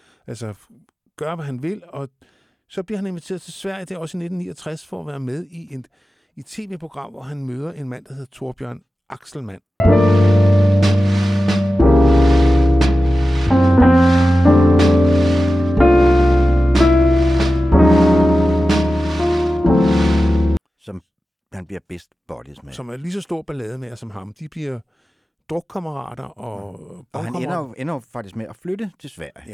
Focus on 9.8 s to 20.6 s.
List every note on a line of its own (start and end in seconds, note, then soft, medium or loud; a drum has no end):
9.80 11.80 F3 soft
9.80 9.90 C4 medium
9.84 11.76 G2 medium
9.84 11.80 A3 soft
9.84 11.80 A#3 soft
9.84 brush sweep soft
9.88 11.82 D4 medium
9.88 11.80 D5 medium
10.82 brush sweep soft
10.82 snare soft
10.82 hi-hat pedal soft
11.48 snare soft
11.79 13.43 C2 medium
11.79 13.80 E3 medium
11.79 13.81 A#3 soft
11.79 13.81 G4 soft
11.79 brush sweep soft
11.84 13.82 C#3 medium
12.81 brush sweep soft
12.81 snare soft
12.81 hi-hat pedal soft
13.47 13.78 F#2 medium
13.47 13.79 C4 medium
13.78 15.73 F2 medium
13.78 13.82 B3 medium
13.78 brush sweep soft
13.82 14.45 C4 medium
14.45 17.72 D3 soft
14.45 17.72 G3 soft
14.45 15.76 A3 soft
14.45 15.77 C4 soft
14.45 15.39 D4 medium
14.79 brush sweep soft
14.79 snare soft
14.79 hi-hat pedal soft
15.77 17.68 C2 medium
15.77 17.72 A3 soft
15.77 17.72 C4 soft
15.77 17.73 D4 soft
15.77 16.72 F4 medium
15.77 brush sweep soft
16.75 brush sweep soft
16.75 snare soft
16.75 hi-hat pedal soft
16.80 17.77 E4 medium
17.40 snare soft
17.72 19.61 D#2 medium
17.72 19.65 F3 medium
17.72 19.65 F#3 soft
17.72 19.66 G#3 soft
17.72 19.66 C#4 medium
17.72 brush sweep soft
17.79 18.67 D#4 medium
18.69 19.45 D#4 soft
18.69 brush sweep soft
18.69 snare soft
18.69 hi-hat pedal soft
19.19 19.86 F4 soft
19.64 20.57 D2 medium
19.64 20.57 E3 soft
19.64 20.57 F#3 soft
19.64 20.57 A3 soft
19.64 brush sweep soft
19.69 20.57 C4 soft